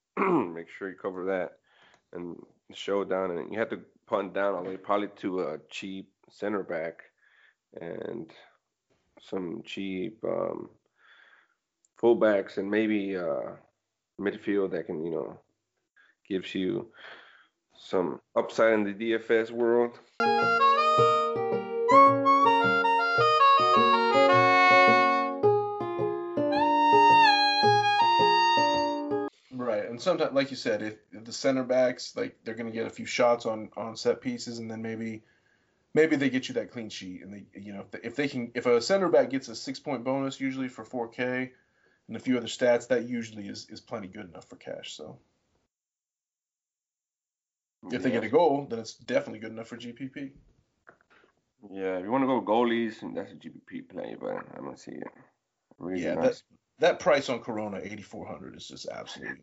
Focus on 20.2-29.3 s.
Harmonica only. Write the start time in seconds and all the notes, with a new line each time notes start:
20.25 G#5
20.40 F5
20.60 C#5
20.77 D#5
21.89 C#6
22.25 C#6
22.46 A#5
22.63 F5
22.84 A#5
23.00 F5
23.22 D#5
23.40 C#5
23.58 D#5
23.76 C#5
23.95 A#4
24.12 G#4
24.29 F#4
26.53 A#5
27.29 G#5
27.62 G#5
27.83 G#5
28.01 A#5